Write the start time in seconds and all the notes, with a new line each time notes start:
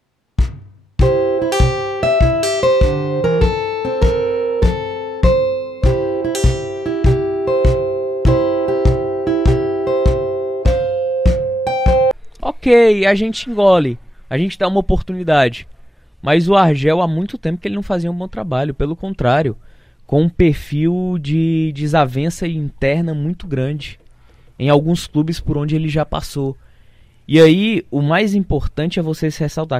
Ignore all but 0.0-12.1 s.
0.39 kick
0.99 C3 E4 G4 C5, kick
1.42 E4
1.52 G4
1.60 C3, kick
2.03 E5
2.21 C3 E4, kick
2.43 G4
2.63 C5
2.81 D3, kick
3.24 E3 A#4
3.41 F3 A4, kick
3.85 C4
4.01 F3 A#4, kick
4.62 F3 A4, kick
5.23 F3 C5, kick
5.84 C3 E4 G4, kick
6.25 E4
6.35 G4
6.44 C3, kick
6.86 E4
7.04 C3 G4, kick
7.47 C5
7.65 C3, kick
8.25 C3 E4 G4 C5, kick
8.68 G4
8.85 C3, kick
9.27 E4
9.46 C3 G4, kick
9.87 C5
10.06 C3, kick
10.65 F3 C5 F5, kick
11.26 F3, kick
11.67 G5
11.86 F3 C5, kick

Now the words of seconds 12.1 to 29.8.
ok, a gente engole, a gente dá uma oportunidade. Mas o Argel há muito tempo que ele não fazia um bom trabalho, pelo contrário, com um perfil de desavença interna muito grande em alguns clubes por onde ele já passou. E aí, o mais importante é você se ressaltar.